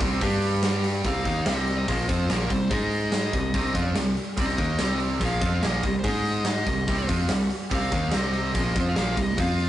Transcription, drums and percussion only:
0.01 kick, open hi-hat
0.21 kick, open hi-hat
0.42 open hi-hat
0.63 snare, open hi-hat
0.84 open hi-hat
1.05 kick, open hi-hat
1.25 kick, open hi-hat
1.46 snare, open hi-hat
1.68 open hi-hat
1.88 kick, open hi-hat
2.09 kick, open hi-hat
2.30 snare, open hi-hat
2.50 kick, open hi-hat
2.71 kick, open hi-hat
2.91 open hi-hat
3.12 snare, open hi-hat
3.33 kick, open hi-hat
3.54 kick, open hi-hat
3.75 kick, open hi-hat
3.96 snare, open hi-hat
4.17 open hi-hat
4.37 kick, open hi-hat
4.58 kick, open hi-hat
4.79 snare, open hi-hat
5.00 open hi-hat
5.21 kick, open hi-hat
5.41 kick, open hi-hat
5.63 snare, open hi-hat
5.83 kick, open hi-hat
6.04 kick, open hi-hat
6.25 open hi-hat
6.45 snare, open hi-hat
6.67 kick, open hi-hat
6.88 kick, open hi-hat
7.09 kick, open hi-hat
7.29 snare, open hi-hat
7.50 open hi-hat
7.71 kick, open hi-hat
7.92 kick, open hi-hat
8.12 snare, open hi-hat
8.34 open hi-hat
8.55 kick, open hi-hat
8.76 kick, open hi-hat
8.96 snare, open hi-hat
9.17 kick, open hi-hat
9.38 kick, open hi-hat
9.59 open hi-hat

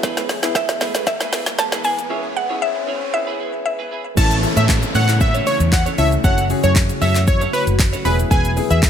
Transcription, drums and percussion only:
0.03 kick, snare, shaker
0.17 snare, closed hi-hat, shaker
0.29 snare, open hi-hat, shaker
0.43 snare, closed hi-hat, shaker
0.55 kick, snare, shaker
0.69 snare, closed hi-hat, shaker
0.81 snare, open hi-hat, shaker
0.95 snare, closed hi-hat, shaker
1.07 kick, snare, shaker
1.21 snare, closed hi-hat, shaker
1.33 snare, open hi-hat, shaker
1.46 snare, closed hi-hat, shaker
1.58 snare, shaker
1.72 snare, closed hi-hat, shaker
1.84 open hi-hat, shaker
1.99 closed hi-hat, shaker
4.17 kick, crash, shaker
4.31 closed hi-hat, shaker
4.43 open hi-hat, shaker
4.57 closed hi-hat, shaker
4.69 kick, clap, shaker
4.83 closed hi-hat, shaker
4.95 open hi-hat, shaker
5.09 clap, closed hi-hat, shaker
5.21 kick, shaker
5.35 closed hi-hat, shaker
5.47 open hi-hat, shaker
5.60 closed hi-hat, shaker
5.72 kick, clap, shaker
5.86 closed hi-hat, shaker
5.98 open hi-hat, shaker
6.12 closed hi-hat, shaker
6.24 kick, shaker
6.38 closed hi-hat, shaker
6.50 open hi-hat, shaker
6.63 closed hi-hat, shaker
6.76 kick, clap, shaker
6.90 closed hi-hat, shaker
7.02 open hi-hat, shaker
7.15 clap, closed hi-hat, shaker
7.27 kick, shaker
7.41 closed hi-hat, shaker
7.54 open hi-hat, shaker
7.67 closed hi-hat, shaker
7.79 kick, clap, shaker
7.93 closed hi-hat, shaker
8.05 open hi-hat, shaker
8.19 closed hi-hat, shaker
8.31 kick, shaker
8.45 closed hi-hat, shaker
8.57 open hi-hat, shaker
8.71 closed hi-hat, shaker
8.83 kick, clap, shaker

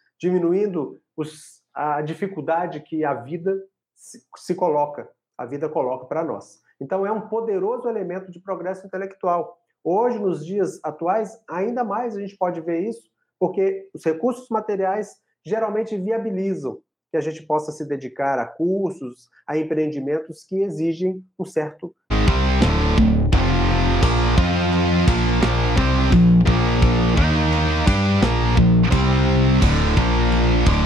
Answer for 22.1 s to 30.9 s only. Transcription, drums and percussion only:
22.28 kick
22.62 snare, china
22.98 kick
23.32 kick, china
24.03 kick, china, crash
24.38 kick
24.73 china
25.08 kick, crash
25.43 snare, china
25.77 kick
26.12 kick, china
26.47 kick
26.82 kick, china
27.17 kick
27.52 china
27.87 kick, crash
28.22 snare, china
28.57 kick
28.92 kick, china
29.62 kick, crash, china
29.97 kick
30.32 china
30.66 kick, crash

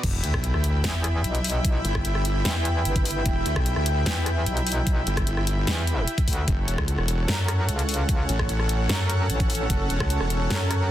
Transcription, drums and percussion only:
0.03 kick, closed hi-hat, crash
0.24 closed hi-hat
0.34 kick, cross-stick
0.44 closed hi-hat
0.54 cross-stick
0.64 closed hi-hat
0.84 snare, closed hi-hat
1.04 cross-stick, closed hi-hat
1.24 closed hi-hat
1.35 closed hi-hat
1.44 open hi-hat
1.50 closed hi-hat
1.65 kick, closed hi-hat
1.85 closed hi-hat
1.95 kick, cross-stick
2.05 closed hi-hat
2.15 cross-stick
2.25 closed hi-hat
2.45 snare, closed hi-hat
2.65 closed hi-hat
2.85 closed hi-hat
2.96 kick, closed hi-hat
3.05 open hi-hat
3.11 closed hi-hat
3.26 kick, closed hi-hat
3.46 closed hi-hat
3.56 kick, cross-stick
3.66 closed hi-hat
3.76 cross-stick
3.86 closed hi-hat
4.06 snare, closed hi-hat
4.26 cross-stick, closed hi-hat
4.46 closed hi-hat
4.57 closed hi-hat
4.67 open hi-hat
4.72 closed hi-hat
4.87 kick, closed hi-hat
5.07 closed hi-hat
5.17 kick, cross-stick, closed hi-hat
5.27 closed hi-hat
5.37 cross-stick
5.47 closed hi-hat
5.67 snare, closed hi-hat
5.87 closed hi-hat
6.07 closed hi-hat
6.18 kick, closed hi-hat
6.28 kick, open hi-hat
6.33 closed hi-hat
6.48 kick, closed hi-hat
6.68 closed hi-hat
6.78 kick, cross-stick
6.88 closed hi-hat
6.98 cross-stick
7.08 closed hi-hat
7.28 snare, closed hi-hat
7.48 cross-stick, closed hi-hat
7.69 closed hi-hat
7.79 closed hi-hat
7.89 open hi-hat
7.94 closed hi-hat
8.09 kick, closed hi-hat
8.29 closed hi-hat
8.39 kick, cross-stick
8.49 closed hi-hat
8.60 cross-stick
8.69 closed hi-hat
8.89 snare, closed hi-hat
9.10 closed hi-hat
9.30 closed hi-hat
9.40 kick, closed hi-hat
9.50 open hi-hat
9.55 closed hi-hat
9.70 kick, closed hi-hat
9.90 closed hi-hat
10.00 kick, cross-stick
10.10 closed hi-hat
10.21 cross-stick
10.30 closed hi-hat
10.50 snare, closed hi-hat
10.71 cross-stick, closed hi-hat

